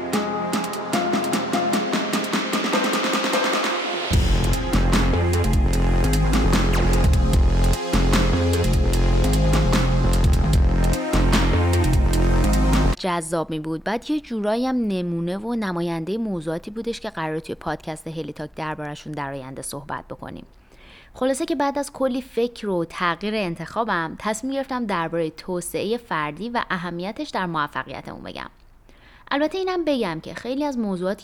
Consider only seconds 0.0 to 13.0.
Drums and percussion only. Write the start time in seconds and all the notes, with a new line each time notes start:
0.13 snare, closed hi-hat
0.53 snare, closed hi-hat
0.64 closed hi-hat
0.73 closed hi-hat
0.93 snare, closed hi-hat
1.13 snare
1.24 closed hi-hat
1.33 snare, closed hi-hat
1.53 snare, closed hi-hat
1.73 snare, closed hi-hat
1.93 snare
2.13 snare, closed hi-hat
2.24 closed hi-hat
2.33 snare, closed hi-hat
2.53 snare, closed hi-hat
2.64 snare
2.73 snare
2.84 snare, closed hi-hat
2.93 snare, closed hi-hat
3.04 snare
3.13 snare, closed hi-hat
3.24 snare
3.33 snare, closed hi-hat
3.44 snare
3.53 snare
3.64 snare
3.84 high tom
3.93 mid tom
4.04 mid tom
4.13 kick, closed hi-hat, crash
4.44 closed hi-hat
4.53 closed hi-hat
4.73 snare, closed hi-hat
4.93 snare, closed hi-hat
5.33 closed hi-hat
5.44 closed hi-hat
5.53 kick, closed hi-hat
5.73 closed hi-hat
6.04 closed hi-hat
6.13 closed hi-hat
6.33 snare, closed hi-hat
6.53 snare, closed hi-hat
6.93 closed hi-hat
7.04 kick, closed hi-hat
7.13 kick, closed hi-hat
7.33 kick, closed hi-hat
7.64 closed hi-hat
7.73 closed hi-hat
7.93 snare, closed hi-hat
8.13 snare, closed hi-hat
8.53 closed hi-hat
8.64 closed hi-hat
8.73 kick, closed hi-hat
8.93 closed hi-hat
9.24 closed hi-hat
9.33 closed hi-hat
9.53 snare, closed hi-hat
9.73 snare, closed hi-hat
10.13 closed hi-hat
10.24 kick, closed hi-hat
10.33 kick, closed hi-hat
10.53 kick, closed hi-hat
10.84 closed hi-hat
10.93 closed hi-hat
11.13 snare, closed hi-hat
11.33 snare, clap, closed hi-hat
11.73 closed hi-hat
11.84 closed hi-hat
11.93 kick, closed hi-hat
12.13 closed hi-hat
12.44 closed hi-hat
12.53 closed hi-hat
12.73 snare, closed hi-hat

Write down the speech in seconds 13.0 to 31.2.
جذاب می بود بعد یه جورایی هم نمونه و نماینده موضوعاتی بودش که قرار توی پادکست هلی تاک دربارشون در آینده صحبت بکنیم. خلاصه که بعد از کلی فکر و تغییر انتخابم تصمیم گرفتم درباره توسعه فردی و اهمیتش در موفقیتمون بگم. البته اینم بگم که خیلی از موضوعاتی